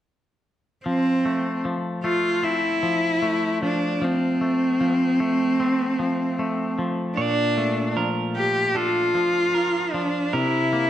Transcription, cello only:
0, 0, Header, 1, 2, 480
1, 0, Start_track
1, 0, Key_signature, -1, "major"
1, 0, Tempo, 789474
1, 522, Time_signature, 4, 2, 24, 8
1, 6622, End_track
2, 0, Start_track
2, 0, Title_t, "Cello"
2, 0, Program_c, 0, 42
2, 520, Note_on_c, 0, 60, 57
2, 978, Note_off_c, 0, 60, 0
2, 1243, Note_on_c, 0, 65, 53
2, 1483, Note_on_c, 0, 64, 58
2, 1492, Note_off_c, 0, 65, 0
2, 2204, Note_off_c, 0, 64, 0
2, 2211, Note_on_c, 0, 62, 46
2, 2457, Note_on_c, 0, 60, 51
2, 2466, Note_off_c, 0, 62, 0
2, 4130, Note_off_c, 0, 60, 0
2, 4362, Note_on_c, 0, 62, 67
2, 4817, Note_off_c, 0, 62, 0
2, 5086, Note_on_c, 0, 67, 60
2, 5325, Note_on_c, 0, 65, 62
2, 5334, Note_off_c, 0, 67, 0
2, 6041, Note_on_c, 0, 62, 49
2, 6050, Note_off_c, 0, 65, 0
2, 6283, Note_on_c, 0, 64, 65
2, 6293, Note_off_c, 0, 62, 0
2, 6622, Note_off_c, 0, 64, 0
2, 6622, End_track
0, 0, End_of_file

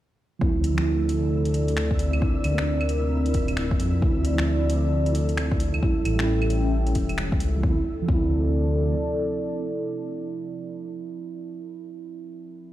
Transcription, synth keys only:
0, 0, Header, 1, 2, 480
1, 0, Start_track
1, 0, Key_signature, -1, "minor"
1, 0, Tempo, 451128
1, 439, Time_signature, 4, 2, 24, 8
1, 13543, End_track
2, 0, Start_track
2, 0, Title_t, "Synth keys"
2, 0, Program_c, 0, 88
2, 417, Note_on_c, 0, 53, 67
2, 437, Note_on_c, 0, 60, 63
2, 461, Note_on_c, 0, 64, 79
2, 647, Control_c, 0, 64, 127
2, 776, Note_off_c, 0, 53, 0
2, 789, Note_on_c, 0, 53, 79
2, 792, Note_off_c, 0, 60, 0
2, 804, Note_off_c, 0, 64, 0
2, 830, Note_on_c, 0, 60, 70
2, 874, Note_on_c, 0, 64, 87
2, 2318, Note_off_c, 0, 53, 0
2, 2338, Note_off_c, 0, 60, 0
2, 2340, Note_on_c, 0, 58, 68
2, 2359, Note_on_c, 0, 60, 65
2, 2360, Note_off_c, 0, 64, 0
2, 2372, Control_c, 0, 64, 0
2, 2380, Note_on_c, 0, 62, 78
2, 2574, Control_c, 0, 64, 127
2, 2693, Note_off_c, 0, 58, 0
2, 2706, Note_on_c, 0, 58, 84
2, 2713, Note_off_c, 0, 60, 0
2, 2724, Note_off_c, 0, 62, 0
2, 2747, Note_on_c, 0, 60, 74
2, 2790, Note_on_c, 0, 62, 87
2, 4236, Note_off_c, 0, 58, 0
2, 4257, Note_off_c, 0, 60, 0
2, 4259, Note_on_c, 0, 53, 75
2, 4279, Note_off_c, 0, 62, 0
2, 4280, Note_on_c, 0, 60, 68
2, 4292, Control_c, 0, 64, 0
2, 4301, Note_on_c, 0, 64, 80
2, 4477, Control_c, 0, 64, 127
2, 4609, Note_off_c, 0, 53, 0
2, 4622, Note_on_c, 0, 53, 84
2, 4633, Note_off_c, 0, 60, 0
2, 4644, Note_off_c, 0, 64, 0
2, 4663, Note_on_c, 0, 60, 74
2, 4707, Note_on_c, 0, 64, 91
2, 6154, Note_off_c, 0, 53, 0
2, 6175, Note_off_c, 0, 60, 0
2, 6176, Note_on_c, 0, 55, 70
2, 6197, Note_off_c, 0, 64, 0
2, 6197, Note_on_c, 0, 61, 72
2, 6216, Control_c, 0, 64, 0
2, 6219, Note_on_c, 0, 64, 86
2, 6420, Control_c, 0, 64, 127
2, 6533, Note_off_c, 0, 55, 0
2, 6546, Note_on_c, 0, 55, 88
2, 6552, Note_off_c, 0, 61, 0
2, 6563, Note_off_c, 0, 64, 0
2, 6590, Note_on_c, 0, 61, 77
2, 6631, Note_on_c, 0, 64, 96
2, 8055, Note_on_c, 0, 53, 77
2, 8076, Note_off_c, 0, 55, 0
2, 8098, Note_off_c, 0, 61, 0
2, 8119, Note_off_c, 0, 64, 0
2, 8120, Note_on_c, 0, 60, 71
2, 8135, Control_c, 0, 64, 0
2, 8185, Note_on_c, 0, 64, 84
2, 8241, Note_off_c, 0, 53, 0
2, 8276, Note_off_c, 0, 60, 0
2, 8310, Note_off_c, 0, 64, 0
2, 8342, Control_c, 0, 64, 127
2, 8534, Note_on_c, 0, 53, 79
2, 8598, Note_on_c, 0, 60, 78
2, 8660, Note_on_c, 0, 64, 90
2, 12334, Note_off_c, 0, 53, 0
2, 12398, Note_off_c, 0, 60, 0
2, 12460, Note_off_c, 0, 64, 0
2, 13543, End_track
0, 0, End_of_file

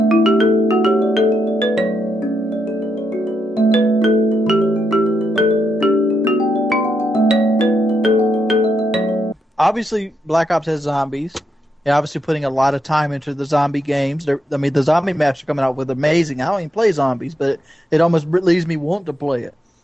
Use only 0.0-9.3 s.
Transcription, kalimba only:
0, 0, Header, 1, 2, 480
1, 0, Start_track
1, 0, Tempo, 298954
1, 2842, Time_signature, 12, 3, 24, 8
1, 14971, End_track
2, 0, Start_track
2, 0, Title_t, "Kalimba"
2, 0, Program_c, 0, 108
2, 0, Note_on_c, 0, 57, 89
2, 0, Note_on_c, 0, 76, 75
2, 433, Note_off_c, 0, 57, 0
2, 671, Note_on_c, 0, 64, 82
2, 674, Note_off_c, 0, 76, 0
2, 1152, Note_on_c, 0, 78, 64
2, 1155, Note_off_c, 0, 64, 0
2, 1388, Note_on_c, 0, 73, 83
2, 1637, Note_on_c, 0, 74, 68
2, 1875, Note_off_c, 0, 73, 0
2, 1876, Note_off_c, 0, 78, 0
2, 1885, Note_on_c, 0, 76, 58
2, 2120, Note_on_c, 0, 69, 81
2, 2345, Note_off_c, 0, 74, 0
2, 2364, Note_on_c, 0, 74, 61
2, 2601, Note_off_c, 0, 69, 0
2, 2604, Note_off_c, 0, 76, 0
2, 2844, Note_on_c, 0, 73, 73
2, 2846, Note_on_c, 0, 54, 89
2, 3084, Note_off_c, 0, 74, 0
2, 3325, Note_off_c, 0, 54, 0
2, 3565, Note_off_c, 0, 73, 0
2, 3568, Note_on_c, 0, 61, 76
2, 4047, Note_off_c, 0, 61, 0
2, 4049, Note_on_c, 0, 74, 63
2, 4293, Note_on_c, 0, 69, 78
2, 4532, Note_on_c, 0, 71, 57
2, 4768, Note_off_c, 0, 74, 0
2, 4770, Note_off_c, 0, 69, 0
2, 4776, Note_on_c, 0, 73, 62
2, 5014, Note_on_c, 0, 66, 76
2, 5232, Note_off_c, 0, 71, 0
2, 5251, Note_on_c, 0, 71, 62
2, 5491, Note_off_c, 0, 66, 0
2, 5492, Note_off_c, 0, 73, 0
2, 5727, Note_on_c, 0, 57, 91
2, 5729, Note_on_c, 0, 76, 75
2, 5947, Note_off_c, 0, 76, 0
2, 5966, Note_on_c, 0, 76, 64
2, 5970, Note_off_c, 0, 71, 0
2, 6208, Note_off_c, 0, 57, 0
2, 6449, Note_on_c, 0, 64, 79
2, 6687, Note_off_c, 0, 76, 0
2, 6928, Note_on_c, 0, 71, 68
2, 6929, Note_off_c, 0, 64, 0
2, 7168, Note_on_c, 0, 52, 86
2, 7408, Note_off_c, 0, 71, 0
2, 7412, Note_on_c, 0, 73, 64
2, 7642, Note_on_c, 0, 67, 61
2, 7648, Note_off_c, 0, 52, 0
2, 7883, Note_on_c, 0, 64, 81
2, 8128, Note_on_c, 0, 71, 72
2, 8130, Note_off_c, 0, 73, 0
2, 8345, Note_off_c, 0, 71, 0
2, 8365, Note_off_c, 0, 64, 0
2, 8365, Note_off_c, 0, 67, 0
2, 8365, Note_on_c, 0, 71, 69
2, 8600, Note_on_c, 0, 74, 71
2, 8607, Note_on_c, 0, 55, 86
2, 8822, Note_off_c, 0, 74, 0
2, 8842, Note_on_c, 0, 74, 65
2, 8846, Note_off_c, 0, 71, 0
2, 9087, Note_off_c, 0, 55, 0
2, 9320, Note_on_c, 0, 62, 76
2, 9564, Note_off_c, 0, 74, 0
2, 9798, Note_on_c, 0, 69, 66
2, 9803, Note_off_c, 0, 62, 0
2, 10028, Note_on_c, 0, 59, 78
2, 10274, Note_on_c, 0, 79, 62
2, 10282, Note_off_c, 0, 69, 0
2, 10517, Note_off_c, 0, 59, 0
2, 10525, Note_on_c, 0, 74, 65
2, 10757, Note_on_c, 0, 71, 83
2, 10992, Note_on_c, 0, 78, 66
2, 10999, Note_off_c, 0, 79, 0
2, 11216, Note_off_c, 0, 78, 0
2, 11235, Note_on_c, 0, 78, 65
2, 11240, Note_off_c, 0, 71, 0
2, 11244, Note_off_c, 0, 74, 0
2, 11476, Note_on_c, 0, 57, 92
2, 11476, Note_on_c, 0, 76, 79
2, 11702, Note_off_c, 0, 76, 0
2, 11719, Note_off_c, 0, 78, 0
2, 11721, Note_on_c, 0, 76, 64
2, 11959, Note_off_c, 0, 57, 0
2, 12193, Note_on_c, 0, 64, 81
2, 12441, Note_off_c, 0, 76, 0
2, 12675, Note_on_c, 0, 71, 72
2, 12677, Note_off_c, 0, 64, 0
2, 12908, Note_on_c, 0, 73, 88
2, 13155, Note_on_c, 0, 78, 65
2, 13369, Note_off_c, 0, 73, 0
2, 13389, Note_on_c, 0, 73, 67
2, 13397, Note_off_c, 0, 71, 0
2, 13641, Note_on_c, 0, 69, 85
2, 13874, Note_on_c, 0, 76, 69
2, 13877, Note_off_c, 0, 78, 0
2, 14090, Note_off_c, 0, 76, 0
2, 14109, Note_on_c, 0, 76, 62
2, 14113, Note_off_c, 0, 73, 0
2, 14120, Note_off_c, 0, 69, 0
2, 14353, Note_on_c, 0, 73, 73
2, 14354, Note_on_c, 0, 54, 96
2, 14570, Note_off_c, 0, 73, 0
2, 14589, Note_on_c, 0, 73, 61
2, 14593, Note_off_c, 0, 76, 0
2, 14836, Note_off_c, 0, 54, 0
2, 14971, Note_off_c, 0, 73, 0
2, 14971, End_track
0, 0, End_of_file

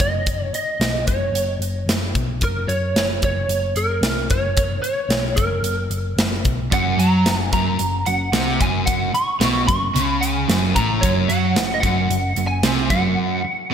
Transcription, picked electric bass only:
0, 0, Header, 1, 3, 480
1, 0, Start_track
1, 0, Key_signature, 6, "major"
1, 0, Tempo, 537634
1, 239, Time_signature, 4, 2, 24, 8
1, 12264, End_track
2, 0, Start_track
2, 0, Title_t, "Picked electric bass"
2, 0, Program_c, 0, 34
2, 0, Note_on_c, 0, 30, 87
2, 445, Note_off_c, 0, 30, 0
2, 711, Note_on_c, 0, 35, 81
2, 940, Note_off_c, 0, 35, 0
2, 961, Note_on_c, 0, 30, 77
2, 1173, Note_off_c, 0, 30, 0
2, 1178, Note_on_c, 0, 30, 83
2, 1413, Note_off_c, 0, 30, 0
2, 1421, Note_on_c, 0, 30, 71
2, 1655, Note_off_c, 0, 30, 0
2, 1662, Note_on_c, 0, 30, 75
2, 1896, Note_off_c, 0, 30, 0
2, 1920, Note_on_c, 0, 35, 82
2, 2145, Note_off_c, 0, 35, 0
2, 2161, Note_on_c, 0, 30, 84
2, 2382, Note_off_c, 0, 30, 0
2, 2387, Note_on_c, 0, 42, 90
2, 2619, Note_off_c, 0, 42, 0
2, 2626, Note_on_c, 0, 30, 68
2, 2859, Note_off_c, 0, 30, 0
2, 2878, Note_on_c, 0, 30, 93
2, 3105, Note_off_c, 0, 30, 0
2, 3111, Note_on_c, 0, 30, 75
2, 3342, Note_off_c, 0, 30, 0
2, 3354, Note_on_c, 0, 30, 69
2, 3576, Note_off_c, 0, 30, 0
2, 3582, Note_on_c, 0, 36, 86
2, 3817, Note_off_c, 0, 36, 0
2, 3839, Note_on_c, 0, 30, 79
2, 4289, Note_off_c, 0, 30, 0
2, 4542, Note_on_c, 0, 35, 78
2, 4777, Note_off_c, 0, 35, 0
2, 4803, Note_on_c, 0, 30, 74
2, 5016, Note_off_c, 0, 30, 0
2, 5021, Note_on_c, 0, 30, 83
2, 5256, Note_off_c, 0, 30, 0
2, 5269, Note_on_c, 0, 30, 72
2, 5498, Note_off_c, 0, 30, 0
2, 5503, Note_on_c, 0, 30, 72
2, 5737, Note_off_c, 0, 30, 0
2, 5754, Note_on_c, 0, 35, 81
2, 5983, Note_off_c, 0, 35, 0
2, 5996, Note_on_c, 0, 30, 88
2, 6219, Note_off_c, 0, 30, 0
2, 6225, Note_on_c, 0, 42, 88
2, 6457, Note_off_c, 0, 42, 0
2, 6477, Note_on_c, 0, 30, 68
2, 6704, Note_off_c, 0, 30, 0
2, 6719, Note_on_c, 0, 30, 86
2, 6944, Note_off_c, 0, 30, 0
2, 6956, Note_on_c, 0, 30, 71
2, 7183, Note_off_c, 0, 30, 0
2, 7201, Note_on_c, 0, 30, 73
2, 7425, Note_off_c, 0, 30, 0
2, 7431, Note_on_c, 0, 36, 88
2, 7660, Note_off_c, 0, 36, 0
2, 7681, Note_on_c, 0, 30, 86
2, 8127, Note_off_c, 0, 30, 0
2, 8393, Note_on_c, 0, 35, 80
2, 8620, Note_off_c, 0, 35, 0
2, 8642, Note_on_c, 0, 30, 75
2, 8864, Note_off_c, 0, 30, 0
2, 8882, Note_on_c, 0, 37, 84
2, 9327, Note_off_c, 0, 37, 0
2, 9363, Note_on_c, 0, 30, 82
2, 9584, Note_off_c, 0, 30, 0
2, 9605, Note_on_c, 0, 33, 83
2, 9825, Note_off_c, 0, 33, 0
2, 9845, Note_on_c, 0, 30, 90
2, 10065, Note_off_c, 0, 30, 0
2, 10073, Note_on_c, 0, 42, 90
2, 10298, Note_off_c, 0, 42, 0
2, 10312, Note_on_c, 0, 30, 66
2, 10538, Note_off_c, 0, 30, 0
2, 10564, Note_on_c, 0, 30, 88
2, 10784, Note_off_c, 0, 30, 0
2, 10796, Note_on_c, 0, 30, 72
2, 11020, Note_off_c, 0, 30, 0
2, 11032, Note_on_c, 0, 30, 74
2, 11257, Note_off_c, 0, 30, 0
2, 11275, Note_on_c, 0, 36, 85
2, 11498, Note_off_c, 0, 36, 0
2, 11518, Note_on_c, 0, 30, 86
2, 11740, Note_off_c, 0, 30, 0
2, 12264, End_track
3, 0, Start_track
3, 0, Title_t, "Muted picked electric bass strokes"
3, 472, Note_on_c, 9, 29, 37
3, 561, Note_off_c, 9, 29, 0
3, 8153, Note_on_c, 9, 29, 37
3, 8242, Note_off_c, 9, 29, 0
3, 12264, End_track
0, 0, End_of_file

